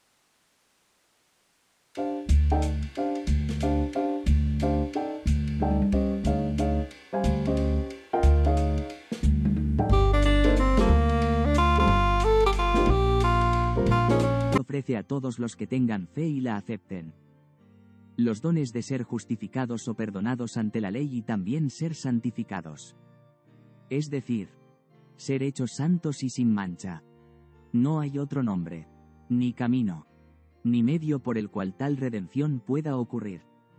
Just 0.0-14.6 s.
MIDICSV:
0, 0, Header, 1, 5, 480
1, 0, Start_track
1, 0, Tempo, 330579
1, 2844, Time_signature, 3, 2, 24, 8
1, 21166, End_track
2, 0, Start_track
2, 0, Title_t, "Grand piano"
2, 0, Program_c, 0, 0
2, 2859, Note_on_c, 0, 62, 39
2, 2861, Note_on_c, 0, 67, 38
2, 2864, Note_on_c, 0, 72, 37
2, 2879, Note_on_c, 0, 77, 43
2, 3128, Note_off_c, 0, 62, 0
2, 3128, Note_off_c, 0, 67, 0
2, 3130, Note_off_c, 0, 72, 0
2, 3138, Note_off_c, 0, 77, 0
2, 3649, Note_on_c, 0, 63, 57
2, 3653, Note_on_c, 0, 79, 62
2, 3657, Note_on_c, 0, 69, 49
2, 3663, Note_on_c, 0, 74, 48
2, 3796, Note_off_c, 0, 63, 0
2, 3798, Note_off_c, 0, 79, 0
2, 3800, Note_off_c, 0, 69, 0
2, 3803, Note_off_c, 0, 74, 0
2, 4311, Note_on_c, 0, 62, 39
2, 4317, Note_on_c, 0, 67, 39
2, 4322, Note_on_c, 0, 72, 40
2, 4331, Note_on_c, 0, 77, 50
2, 4573, Note_off_c, 0, 62, 0
2, 4576, Note_off_c, 0, 67, 0
2, 4579, Note_off_c, 0, 72, 0
2, 4583, Note_off_c, 0, 77, 0
2, 5261, Note_on_c, 0, 62, 49
2, 5264, Note_on_c, 0, 67, 42
2, 5266, Note_on_c, 0, 77, 52
2, 5273, Note_on_c, 0, 72, 39
2, 5528, Note_off_c, 0, 62, 0
2, 5530, Note_off_c, 0, 67, 0
2, 5531, Note_off_c, 0, 77, 0
2, 5534, Note_off_c, 0, 72, 0
2, 5737, Note_on_c, 0, 72, 43
2, 5738, Note_on_c, 0, 67, 43
2, 5739, Note_on_c, 0, 62, 47
2, 5744, Note_on_c, 0, 77, 55
2, 6006, Note_off_c, 0, 72, 0
2, 6007, Note_off_c, 0, 62, 0
2, 6007, Note_off_c, 0, 67, 0
2, 6010, Note_off_c, 0, 77, 0
2, 6706, Note_on_c, 0, 62, 47
2, 6713, Note_on_c, 0, 67, 48
2, 6717, Note_on_c, 0, 72, 48
2, 6719, Note_on_c, 0, 77, 52
2, 6971, Note_off_c, 0, 62, 0
2, 6974, Note_off_c, 0, 67, 0
2, 6977, Note_off_c, 0, 72, 0
2, 6977, Note_off_c, 0, 77, 0
2, 7188, Note_on_c, 0, 63, 43
2, 7193, Note_on_c, 0, 69, 38
2, 7199, Note_on_c, 0, 74, 41
2, 7205, Note_on_c, 0, 79, 46
2, 7452, Note_off_c, 0, 63, 0
2, 7455, Note_off_c, 0, 69, 0
2, 7457, Note_off_c, 0, 74, 0
2, 7461, Note_off_c, 0, 79, 0
2, 8153, Note_on_c, 0, 69, 45
2, 8154, Note_on_c, 0, 63, 49
2, 8157, Note_on_c, 0, 74, 47
2, 8166, Note_on_c, 0, 79, 55
2, 8415, Note_off_c, 0, 63, 0
2, 8415, Note_off_c, 0, 69, 0
2, 8417, Note_off_c, 0, 74, 0
2, 8421, Note_off_c, 0, 79, 0
2, 8610, Note_on_c, 0, 67, 44
2, 8617, Note_on_c, 0, 72, 38
2, 8618, Note_on_c, 0, 61, 44
2, 8618, Note_on_c, 0, 75, 51
2, 8883, Note_off_c, 0, 67, 0
2, 8887, Note_off_c, 0, 61, 0
2, 8887, Note_off_c, 0, 72, 0
2, 8887, Note_off_c, 0, 75, 0
2, 9091, Note_on_c, 0, 63, 42
2, 9091, Note_on_c, 0, 73, 38
2, 9095, Note_on_c, 0, 68, 39
2, 9101, Note_on_c, 0, 77, 51
2, 9363, Note_off_c, 0, 63, 0
2, 9364, Note_off_c, 0, 73, 0
2, 9366, Note_off_c, 0, 68, 0
2, 9369, Note_off_c, 0, 77, 0
2, 9561, Note_on_c, 0, 63, 45
2, 9572, Note_on_c, 0, 73, 41
2, 9573, Note_on_c, 0, 68, 39
2, 9582, Note_on_c, 0, 77, 51
2, 9839, Note_off_c, 0, 63, 0
2, 9844, Note_off_c, 0, 73, 0
2, 9845, Note_off_c, 0, 68, 0
2, 9849, Note_off_c, 0, 77, 0
2, 10346, Note_on_c, 0, 55, 56
2, 10354, Note_on_c, 0, 72, 54
2, 10358, Note_on_c, 0, 77, 48
2, 10364, Note_on_c, 0, 80, 62
2, 10799, Note_off_c, 0, 55, 0
2, 10803, Note_off_c, 0, 72, 0
2, 10805, Note_off_c, 0, 77, 0
2, 10808, Note_off_c, 0, 80, 0
2, 10838, Note_on_c, 0, 61, 52
2, 10846, Note_on_c, 0, 72, 49
2, 10848, Note_on_c, 0, 75, 55
2, 10852, Note_on_c, 0, 67, 45
2, 11454, Note_off_c, 0, 61, 0
2, 11459, Note_off_c, 0, 72, 0
2, 11460, Note_off_c, 0, 75, 0
2, 11461, Note_off_c, 0, 67, 0
2, 11808, Note_on_c, 0, 65, 66
2, 11809, Note_on_c, 0, 70, 56
2, 11809, Note_on_c, 0, 79, 71
2, 11815, Note_on_c, 0, 75, 55
2, 12250, Note_off_c, 0, 65, 0
2, 12251, Note_off_c, 0, 70, 0
2, 12251, Note_off_c, 0, 79, 0
2, 12254, Note_off_c, 0, 75, 0
2, 12280, Note_on_c, 0, 63, 53
2, 12284, Note_on_c, 0, 68, 51
2, 12287, Note_on_c, 0, 73, 51
2, 12288, Note_on_c, 0, 77, 63
2, 12896, Note_off_c, 0, 63, 0
2, 12898, Note_off_c, 0, 68, 0
2, 12899, Note_off_c, 0, 73, 0
2, 12900, Note_off_c, 0, 77, 0
2, 14211, Note_on_c, 0, 63, 47
2, 14213, Note_on_c, 0, 69, 43
2, 14220, Note_on_c, 0, 74, 44
2, 14221, Note_on_c, 0, 79, 55
2, 14359, Note_off_c, 0, 63, 0
2, 14360, Note_off_c, 0, 69, 0
2, 14363, Note_off_c, 0, 74, 0
2, 14364, Note_off_c, 0, 79, 0
2, 15164, Note_on_c, 0, 69, 55
2, 15166, Note_on_c, 0, 58, 61
2, 15167, Note_on_c, 0, 63, 54
2, 15168, Note_on_c, 0, 72, 65
2, 15315, Note_off_c, 0, 69, 0
2, 15316, Note_off_c, 0, 58, 0
2, 15317, Note_off_c, 0, 63, 0
2, 15317, Note_off_c, 0, 72, 0
2, 15641, Note_on_c, 0, 60, 56
2, 15642, Note_on_c, 0, 55, 62
2, 15653, Note_on_c, 0, 65, 56
2, 15653, Note_on_c, 0, 69, 67
2, 15793, Note_off_c, 0, 60, 0
2, 15794, Note_off_c, 0, 55, 0
2, 15799, Note_off_c, 0, 65, 0
2, 15799, Note_off_c, 0, 69, 0
2, 17095, Note_on_c, 0, 60, 50
2, 17096, Note_on_c, 0, 55, 52
2, 17101, Note_on_c, 0, 65, 46
2, 17106, Note_on_c, 0, 69, 63
2, 17239, Note_off_c, 0, 60, 0
2, 17240, Note_off_c, 0, 55, 0
2, 17243, Note_off_c, 0, 65, 0
2, 17245, Note_off_c, 0, 69, 0
2, 18524, Note_on_c, 0, 53, 61
2, 18534, Note_on_c, 0, 58, 53
2, 18542, Note_on_c, 0, 67, 67
2, 18543, Note_on_c, 0, 63, 54
2, 18673, Note_off_c, 0, 53, 0
2, 18678, Note_off_c, 0, 58, 0
2, 18682, Note_off_c, 0, 63, 0
2, 18682, Note_off_c, 0, 67, 0
2, 19977, Note_on_c, 0, 55, 57
2, 19983, Note_on_c, 0, 60, 51
2, 19992, Note_on_c, 0, 65, 50
2, 19995, Note_on_c, 0, 70, 61
2, 20119, Note_off_c, 0, 55, 0
2, 20121, Note_off_c, 0, 60, 0
2, 20126, Note_off_c, 0, 65, 0
2, 20127, Note_off_c, 0, 70, 0
2, 20451, Note_on_c, 0, 53, 62
2, 20459, Note_on_c, 0, 58, 54
2, 20469, Note_on_c, 0, 63, 54
2, 20472, Note_on_c, 0, 68, 65
2, 20595, Note_off_c, 0, 53, 0
2, 20599, Note_off_c, 0, 58, 0
2, 20604, Note_off_c, 0, 63, 0
2, 20605, Note_off_c, 0, 68, 0
2, 21084, Note_on_c, 0, 51, 54
2, 21091, Note_on_c, 0, 56, 56
2, 21098, Note_on_c, 0, 61, 57
2, 21099, Note_on_c, 0, 67, 68
2, 21166, Note_off_c, 0, 51, 0
2, 21166, Note_off_c, 0, 56, 0
2, 21166, Note_off_c, 0, 61, 0
2, 21166, Note_off_c, 0, 67, 0
2, 21166, End_track
3, 0, Start_track
3, 0, Title_t, "Tenor saxophone"
3, 0, Program_c, 1, 66
3, 14412, Note_on_c, 1, 67, 83
3, 14676, Note_off_c, 1, 67, 0
3, 14713, Note_on_c, 1, 62, 78
3, 14856, Note_off_c, 1, 62, 0
3, 14886, Note_on_c, 1, 62, 79
3, 15314, Note_off_c, 1, 62, 0
3, 15382, Note_on_c, 1, 60, 84
3, 15641, Note_off_c, 1, 60, 0
3, 15689, Note_on_c, 1, 58, 79
3, 16634, Note_on_c, 1, 62, 82
3, 16655, Note_off_c, 1, 58, 0
3, 16786, Note_off_c, 1, 62, 0
3, 16816, Note_on_c, 1, 65, 88
3, 17077, Note_off_c, 1, 65, 0
3, 17132, Note_on_c, 1, 65, 90
3, 17777, Note_on_c, 1, 69, 96
3, 17799, Note_off_c, 1, 65, 0
3, 18057, Note_off_c, 1, 69, 0
3, 18099, Note_on_c, 1, 67, 85
3, 18162, Note_off_c, 1, 67, 0
3, 18280, Note_on_c, 1, 65, 85
3, 18743, Note_on_c, 1, 67, 96
3, 18765, Note_off_c, 1, 65, 0
3, 19193, Note_off_c, 1, 67, 0
3, 19223, Note_on_c, 1, 65, 83
3, 19925, Note_off_c, 1, 65, 0
3, 20198, Note_on_c, 1, 65, 82
3, 20446, Note_off_c, 1, 65, 0
3, 20480, Note_on_c, 1, 61, 75
3, 20616, Note_off_c, 1, 61, 0
3, 20656, Note_on_c, 1, 61, 74
3, 21075, Note_off_c, 1, 61, 0
3, 21166, End_track
4, 0, Start_track
4, 0, Title_t, "Upright bass"
4, 0, Program_c, 2, 32
4, 3321, Note_on_c, 2, 38, 66
4, 4086, Note_off_c, 2, 38, 0
4, 4751, Note_on_c, 2, 38, 64
4, 5520, Note_off_c, 2, 38, 0
4, 6190, Note_on_c, 2, 38, 68
4, 6961, Note_off_c, 2, 38, 0
4, 7631, Note_on_c, 2, 38, 67
4, 8401, Note_off_c, 2, 38, 0
4, 9057, Note_on_c, 2, 38, 64
4, 9834, Note_off_c, 2, 38, 0
4, 10510, Note_on_c, 2, 38, 66
4, 11281, Note_off_c, 2, 38, 0
4, 11949, Note_on_c, 2, 38, 69
4, 12721, Note_off_c, 2, 38, 0
4, 13400, Note_on_c, 2, 38, 68
4, 14167, Note_off_c, 2, 38, 0
4, 14366, Note_on_c, 2, 31, 74
4, 15748, Note_off_c, 2, 31, 0
4, 15795, Note_on_c, 2, 38, 76
4, 17181, Note_off_c, 2, 38, 0
4, 17233, Note_on_c, 2, 31, 77
4, 18619, Note_off_c, 2, 31, 0
4, 18686, Note_on_c, 2, 34, 75
4, 20064, Note_off_c, 2, 34, 0
4, 20126, Note_on_c, 2, 34, 76
4, 21166, Note_off_c, 2, 34, 0
4, 21166, End_track
5, 0, Start_track
5, 0, Title_t, "Drums"
5, 2831, Note_on_c, 9, 51, 36
5, 2976, Note_off_c, 9, 51, 0
5, 3324, Note_on_c, 9, 44, 45
5, 3324, Note_on_c, 9, 51, 52
5, 3469, Note_off_c, 9, 44, 0
5, 3469, Note_off_c, 9, 51, 0
5, 3629, Note_on_c, 9, 51, 35
5, 3774, Note_off_c, 9, 51, 0
5, 3804, Note_on_c, 9, 44, 54
5, 3804, Note_on_c, 9, 51, 44
5, 3949, Note_off_c, 9, 44, 0
5, 3949, Note_off_c, 9, 51, 0
5, 4101, Note_on_c, 9, 51, 31
5, 4246, Note_off_c, 9, 51, 0
5, 4286, Note_on_c, 9, 51, 35
5, 4431, Note_off_c, 9, 51, 0
5, 4577, Note_on_c, 9, 51, 34
5, 4722, Note_off_c, 9, 51, 0
5, 4747, Note_on_c, 9, 44, 42
5, 4747, Note_on_c, 9, 51, 53
5, 4892, Note_off_c, 9, 44, 0
5, 4892, Note_off_c, 9, 51, 0
5, 5061, Note_on_c, 9, 51, 34
5, 5069, Note_on_c, 9, 38, 26
5, 5207, Note_off_c, 9, 51, 0
5, 5214, Note_off_c, 9, 38, 0
5, 5232, Note_on_c, 9, 44, 47
5, 5232, Note_on_c, 9, 51, 50
5, 5377, Note_off_c, 9, 44, 0
5, 5377, Note_off_c, 9, 51, 0
5, 5708, Note_on_c, 9, 51, 41
5, 5853, Note_off_c, 9, 51, 0
5, 6190, Note_on_c, 9, 44, 47
5, 6190, Note_on_c, 9, 51, 49
5, 6335, Note_off_c, 9, 44, 0
5, 6335, Note_off_c, 9, 51, 0
5, 6673, Note_on_c, 9, 44, 40
5, 6673, Note_on_c, 9, 51, 47
5, 6818, Note_off_c, 9, 44, 0
5, 6818, Note_off_c, 9, 51, 0
5, 7164, Note_on_c, 9, 51, 42
5, 7309, Note_off_c, 9, 51, 0
5, 7652, Note_on_c, 9, 44, 42
5, 7652, Note_on_c, 9, 51, 50
5, 7797, Note_off_c, 9, 44, 0
5, 7797, Note_off_c, 9, 51, 0
5, 7948, Note_on_c, 9, 51, 35
5, 8093, Note_off_c, 9, 51, 0
5, 8129, Note_on_c, 9, 48, 32
5, 8274, Note_off_c, 9, 48, 0
5, 8290, Note_on_c, 9, 48, 38
5, 8435, Note_off_c, 9, 48, 0
5, 8451, Note_on_c, 9, 48, 56
5, 8596, Note_off_c, 9, 48, 0
5, 8599, Note_on_c, 9, 51, 50
5, 8604, Note_on_c, 9, 36, 51
5, 8744, Note_off_c, 9, 51, 0
5, 8749, Note_off_c, 9, 36, 0
5, 9069, Note_on_c, 9, 44, 39
5, 9069, Note_on_c, 9, 51, 50
5, 9214, Note_off_c, 9, 44, 0
5, 9214, Note_off_c, 9, 51, 0
5, 9555, Note_on_c, 9, 44, 46
5, 9555, Note_on_c, 9, 51, 49
5, 9700, Note_off_c, 9, 44, 0
5, 9700, Note_off_c, 9, 51, 0
5, 10029, Note_on_c, 9, 51, 40
5, 10174, Note_off_c, 9, 51, 0
5, 10510, Note_on_c, 9, 44, 51
5, 10510, Note_on_c, 9, 51, 52
5, 10655, Note_off_c, 9, 44, 0
5, 10655, Note_off_c, 9, 51, 0
5, 10822, Note_on_c, 9, 51, 36
5, 10968, Note_off_c, 9, 51, 0
5, 10990, Note_on_c, 9, 51, 46
5, 11135, Note_off_c, 9, 51, 0
5, 11475, Note_on_c, 9, 51, 40
5, 11620, Note_off_c, 9, 51, 0
5, 11949, Note_on_c, 9, 44, 50
5, 11949, Note_on_c, 9, 51, 54
5, 12094, Note_off_c, 9, 44, 0
5, 12094, Note_off_c, 9, 51, 0
5, 12262, Note_on_c, 9, 51, 37
5, 12407, Note_off_c, 9, 51, 0
5, 12441, Note_on_c, 9, 44, 41
5, 12441, Note_on_c, 9, 51, 51
5, 12586, Note_off_c, 9, 44, 0
5, 12586, Note_off_c, 9, 51, 0
5, 12742, Note_on_c, 9, 51, 35
5, 12887, Note_off_c, 9, 51, 0
5, 12918, Note_on_c, 9, 51, 42
5, 13063, Note_off_c, 9, 51, 0
5, 13236, Note_on_c, 9, 38, 41
5, 13381, Note_off_c, 9, 38, 0
5, 13402, Note_on_c, 9, 44, 44
5, 13409, Note_on_c, 9, 48, 33
5, 13547, Note_off_c, 9, 44, 0
5, 13554, Note_off_c, 9, 48, 0
5, 13724, Note_on_c, 9, 48, 53
5, 13870, Note_off_c, 9, 48, 0
5, 13888, Note_on_c, 9, 48, 46
5, 14033, Note_off_c, 9, 48, 0
5, 14209, Note_on_c, 9, 43, 65
5, 14354, Note_off_c, 9, 43, 0
5, 14364, Note_on_c, 9, 49, 56
5, 14369, Note_on_c, 9, 36, 60
5, 14510, Note_off_c, 9, 49, 0
5, 14514, Note_off_c, 9, 36, 0
5, 14843, Note_on_c, 9, 44, 56
5, 14843, Note_on_c, 9, 51, 59
5, 14989, Note_off_c, 9, 44, 0
5, 14989, Note_off_c, 9, 51, 0
5, 15156, Note_on_c, 9, 51, 57
5, 15301, Note_off_c, 9, 51, 0
5, 15335, Note_on_c, 9, 44, 59
5, 15480, Note_off_c, 9, 44, 0
5, 15639, Note_on_c, 9, 51, 58
5, 15646, Note_on_c, 9, 38, 73
5, 15784, Note_off_c, 9, 51, 0
5, 15791, Note_off_c, 9, 38, 0
5, 16107, Note_on_c, 9, 51, 40
5, 16253, Note_off_c, 9, 51, 0
5, 16286, Note_on_c, 9, 51, 52
5, 16431, Note_off_c, 9, 51, 0
5, 16761, Note_on_c, 9, 44, 45
5, 16761, Note_on_c, 9, 51, 55
5, 16906, Note_off_c, 9, 44, 0
5, 16906, Note_off_c, 9, 51, 0
5, 17067, Note_on_c, 9, 51, 40
5, 17212, Note_off_c, 9, 51, 0
5, 17242, Note_on_c, 9, 51, 45
5, 17387, Note_off_c, 9, 51, 0
5, 17712, Note_on_c, 9, 44, 50
5, 17712, Note_on_c, 9, 51, 60
5, 17858, Note_off_c, 9, 44, 0
5, 17858, Note_off_c, 9, 51, 0
5, 18010, Note_on_c, 9, 51, 40
5, 18155, Note_off_c, 9, 51, 0
5, 18187, Note_on_c, 9, 44, 51
5, 18187, Note_on_c, 9, 51, 56
5, 18332, Note_off_c, 9, 44, 0
5, 18332, Note_off_c, 9, 51, 0
5, 18502, Note_on_c, 9, 38, 44
5, 18647, Note_off_c, 9, 38, 0
5, 18668, Note_on_c, 9, 51, 48
5, 18813, Note_off_c, 9, 51, 0
5, 19169, Note_on_c, 9, 44, 51
5, 19169, Note_on_c, 9, 51, 62
5, 19314, Note_off_c, 9, 44, 0
5, 19314, Note_off_c, 9, 51, 0
5, 19472, Note_on_c, 9, 51, 41
5, 19618, Note_off_c, 9, 51, 0
5, 19644, Note_on_c, 9, 51, 51
5, 19790, Note_off_c, 9, 51, 0
5, 20129, Note_on_c, 9, 51, 53
5, 20274, Note_off_c, 9, 51, 0
5, 20450, Note_on_c, 9, 38, 43
5, 20595, Note_off_c, 9, 38, 0
5, 20611, Note_on_c, 9, 44, 51
5, 20611, Note_on_c, 9, 51, 59
5, 20756, Note_off_c, 9, 44, 0
5, 20756, Note_off_c, 9, 51, 0
5, 20914, Note_on_c, 9, 51, 42
5, 21059, Note_off_c, 9, 51, 0
5, 21086, Note_on_c, 9, 44, 53
5, 21086, Note_on_c, 9, 51, 58
5, 21166, Note_off_c, 9, 44, 0
5, 21166, Note_off_c, 9, 51, 0
5, 21166, End_track
0, 0, End_of_file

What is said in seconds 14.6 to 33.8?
ofrece a todos los que tengan fe y la acepten. Los dones de ser justificados o perdonados ante la ley y también ser santificados. Es decir, ser hechos santos y sin mancha. No hay otro nombre, ni camino, ni medio por el cual tal redención pueda ocurrir.